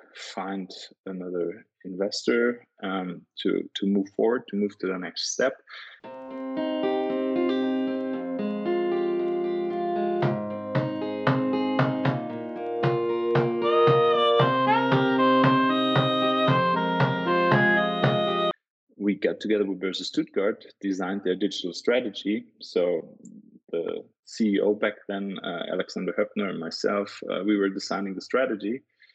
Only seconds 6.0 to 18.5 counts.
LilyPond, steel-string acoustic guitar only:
\new Staff \with { instrumentName = "Steel-string acoustic guitar" } { \time 4/4 \key c \minor \tempo 4 = 115 c8 c'8 ees'8 g'8 c'8 f'16 g'16 ees'8 c'8 | f,8 aes8 f'8 g'8 aes8 g'8 f'8 aes8 | aes,8 c'8 ees'8 aes'8 c'8 aes'8 ees'8 bes,8 | bes,8 bes8 f'8 bes'8 bes8 bes'4 bes8 |
c8 c'8 g'8 ees'8 c'8 ees'8 c'8 g'8 | f,8 aes8 g'8 f'8 aes8 f'8 aes8 g'8 | }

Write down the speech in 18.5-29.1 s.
We got together with Börse Stuttgart, designed their digital strategy. So the CEO back then, uh, Alexander Höptner, and myself, uh, we were designing the strategy